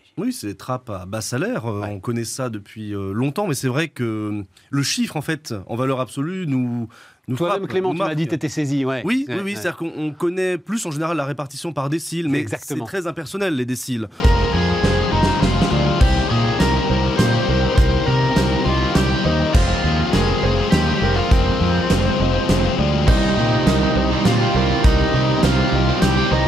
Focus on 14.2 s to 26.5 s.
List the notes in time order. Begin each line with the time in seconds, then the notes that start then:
Already playing: G#4 C5 F5 C6
14.24 F1 F3 G#3 C4 F4 A#4, kick, closed hi-hat
14.53 F2 F3 G#3 C4 G#4
14.57 F4
14.83 F1 F3 G#3 C4 F4 C5, snare
14.98 G#3 C4 F4
15.12 F1 F3 G#3 C4 D#4 F4 D#5
15.23 snare
15.27 G#3 C4 F4
15.42 F1 F4, snare
15.57 G#3 C4 F4
15.62 snare
15.71 D2 F3 G#3 C4 F4 D5
15.86 G#3 C4 F4
16.00 C2 C3 D#3 G3 C4 G4 C5 D#5 A#5, kick, crash
16.30 A#2 D#3 G3 C4 G4 G#4
16.59 C2 C3 D#3 G3 C4 G4 A#4, snare, closed hi-hat
16.74 G3 C4 G4
16.89 C2 D#3 G3 C4 G4 C5
17.03 G3 C4 G4
17.18 A#2 C5, snare, closed hi-hat
17.33 G3 C4 G4
17.48 C2 D#3 G3 C4 G4 A#4
17.62 G3 C4 G4
17.76 C2 C3 D#3 G3 C4 A#4 C5, kick, closed hi-hat
17.80 G4
18.06 C3 D#3 G3 C4 A#4
18.10 G4
18.36 C2 C3 D#3 G3 C4 G4 C5, snare, closed hi-hat
18.51 G3 C4 G4
18.65 C2 D#3 G3 C4 F4 D#5
18.69 G4
18.80 G3 C4 G4
18.95 C2 G4, snare, closed hi-hat
19.10 G3 C4 G4
19.24 D#2 D#3 G3 C4 D#4 G4 C5
19.40 G3 C4 G4
19.53 F1 F3 G#3 F4 C5 F5 C6, kick, crash
19.57 C4 F4
19.84 D#2 F3 G#3 C4 F4
20.13 F1 F3 G#3 C4 F4 G#4 A#4, snare, closed hi-hat
20.29 G#3 C4 F4
20.43 F1 F3 G#3 C4 F4 C5
20.57 G#3 C4 F4
20.71 D#2 G4, snare, closed hi-hat
20.87 G#3 C4 F4
21.01 F1 F3 G#3 C4 F4 A#4
21.16 G#3 C4 F4
21.31 F1 F3 G#3 C4 F4 A#4, kick, closed hi-hat
21.60 F2 F3 G#3 C4 F4
21.89 F1 F3 G#3 C4 F4 C5, snare, closed hi-hat
22.04 G#3 C4 F4
22.19 F1 F3 G#3 C4 F4 D#5
22.34 G#3 C4 F4
22.49 F1, snare, closed hi-hat
22.63 G#3 C4 F4
22.77 D2 F3 G#3 C4 F4 D5
22.92 G#3 C4 F4
23.07 C2 C3 D#3 G3 C4 D#4 G4 C5 D#5 A#5, kick, crash
23.36 A#2 D#3 G3 C4 G4
23.65 C2 C3 D#3 G3 C4 G4 A#4, snare, closed hi-hat
23.80 G3 C4 G4
23.95 C2 D#3 G3 C4 G4 C5, muted overdriven electric guitar stroke
24.10 G3 C4 G4
24.25 A#2 F4, snare, closed hi-hat
24.39 G3 C4 G4
24.54 C2 D#3 G3 C4 G4 A#4
24.69 G3 C4 G4
24.84 C2 C3 D#3 G3 C4 D#4 G4 A#4, kick, closed hi-hat
25.13 C3 D#3 G3 C4 G4
25.43 C2 C3 D#3 G3 C4 F4 G4 C5, snare, closed hi-hat
25.58 G3 C4 G4
25.72 C2 D#3 G3 C4 G4 D#5, muted overdriven electric guitar stroke
25.88 G3 C4 G4
26.02 C2 G4, snare, closed hi-hat
26.17 G3 C4 G4
26.31 C2 D#3 G3 C4 D#4 G4 C5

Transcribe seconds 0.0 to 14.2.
Oui, c'est des trappes à bas salaire. euh, Ouais. On connaît ça depuis euh, longtemps, mais c'est vrai que le chiffre, en fait, en valeur absolue, nous, nous Toi-même, Clément, nous tu m'as dit que tu étais saisi. Ouais. Oui, Ouais, oui, oui, c'est-à-dire qu'on on connaît plus en général la répartition par décile, mais c'est très impersonnel les déciles.